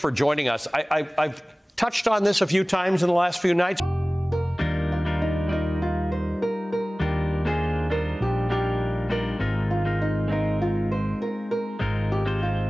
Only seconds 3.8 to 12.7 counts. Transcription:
Already playing: fretless electric bass F1, nylon-string guitar G4
4.32 nylon-string guitar A#4
4.59 fretless electric bass D#2, clean electric guitar G3 D4 D#4 F4 A#4
4.92 nylon-string guitar F4
5.05 clean electric guitar G3 D4 D#4 F4 A#4
5.22 nylon-string guitar D#4
5.48 clean electric guitar G3 D#4 F4 D5
5.52 nylon-string guitar D#4, clean electric guitar A#4
5.82 nylon-string guitar F4
6.12 nylon-string guitar C5
6.42 nylon-string guitar A#4
6.72 nylon-string guitar A#4
7.00 fretless electric bass D#2, clean electric guitar G3 D4 D#4 F4 A#4, nylon-string guitar G4
7.45 clean electric guitar A#3 D4 D#4 F4 C5, nylon-string guitar G#4
7.90 clean electric guitar G3 D4 D#4 F4 C5, nylon-string guitar A#4
8.21 fretless electric bass A#1, nylon-string guitar G4
8.50 clean electric guitar G3 D4 D#4 F4 A#4, nylon-string guitar G4
9.10 clean electric guitar G3 D4 D#4 F4 D5, nylon-string guitar A#4
9.39 fretless electric bass G#1, clean electric guitar G#3 C4 D#4 F4 A#4
9.71 nylon-string guitar F4
9.85 clean electric guitar G#3 C4 D#4 F4 A#4
10.02 nylon-string guitar D#4
10.28 clean electric guitar G#3 C4 D#4 F4, nylon-string guitar D#4
10.33 clean electric guitar A#4
10.62 nylon-string guitar F4
10.92 nylon-string guitar C5
11.22 nylon-string guitar A#4
11.51 nylon-string guitar A#4
11.79 fretless electric bass G#1, clean electric guitar G#3 C4 D#4 F4 A#4
12.12 nylon-string guitar G4
12.25 clean electric guitar G#3 C4 D#4 F4 C5
12.43 nylon-string guitar F4

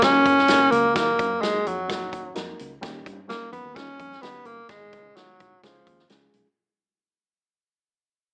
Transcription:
Already playing: fingered electric bass G#1
0.02 reed electric piano F#3 A#3 C#4 F#4 A#4, alto saxophone C#4, kick, snare, closed hi-hat
0.25 fingered electric bass F#1, kick, closed hi-hat
0.38 snare
0.48 fingered electric bass G#1, reed electric piano F#3 A#3 C#4 F#4 A#4, snare, closed hi-hat
0.71 fingered electric bass C#2, alto saxophone A#3, closed hi-hat
0.94 fingered electric bass D#2, reed electric piano F#3 A#3 D#4 F#4 A#4, alto saxophone A#3, kick, snare, closed hi-hat
1.19 fingered electric bass F#2, kick, closed hi-hat
1.41 reed electric piano F#3 A#3 D#4 F#4 G#4, alto saxophone G#3, snare, closed hi-hat
1.55 muted fingered electric bass stroke
1.67 fingered electric bass F2, alto saxophone F#3, closed hi-hat
1.88 reed electric piano F#3 A#3 D#4 F#4 C#5, kick, snare, closed hi-hat
2.13 fingered electric bass D#2, kick, closed hi-hat
2.35 fingered electric bass F2, reed electric piano F#3 A#3 D#4 F#4 A#4, snare, closed hi-hat
2.59 fingered electric bass C#2, closed hi-hat
2.81 fingered electric bass D#2, reed electric piano G3 A#3 C#4 D#4 G4, kick, snare, closed hi-hat
3.06 fingered electric bass G2, kick, closed hi-hat
3.28 reed electric piano G3 A#3 C#4 D#4 F4, alto saxophone A#3, snare, closed hi-hat
3.52 fingered electric bass F2, alto saxophone B3, closed hi-hat
3.64 fingered electric bass D#2
3.75 reed electric piano G3 A#3 C#4 D#4 F4, alto saxophone C#4, kick, snare, closed hi-hat
4.00 fingered electric bass F2, kick, closed hi-hat
4.12 snare
4.22 fingered electric bass D#2, reed electric piano G3 A#3 C#4 D#4 G4, alto saxophone B3, snare, closed hi-hat
4.45 fingered electric bass G1, alto saxophone A#3, closed hi-hat
4.68 fingered electric bass G#1, reed electric piano D#3 G#3 B3 D#4 G#4, alto saxophone G#3, kick, snare, closed hi-hat
4.93 fingered electric bass C#2, kick, closed hi-hat
5.16 reed electric piano D#3 G#3 B3 D#4 F4, alto saxophone F#3, snare, closed hi-hat
5.29 muted fingered electric bass stroke
5.40 fingered electric bass B1, kick, closed hi-hat
5.62 fingered electric bass C#2, reed electric piano F3 G#3 C#4 F4 G#4, alto saxophone F3, kick, snare, closed hi-hat
5.87 fingered electric bass D#2, kick, closed hi-hat
5.99 snare
6.08 fingered electric bass C#2, reed electric piano F3 G#3 C#4 D#4 G#4, snare, closed hi-hat
6.15 reed electric piano F4
6.34 fingered electric bass B1, closed hi-hat

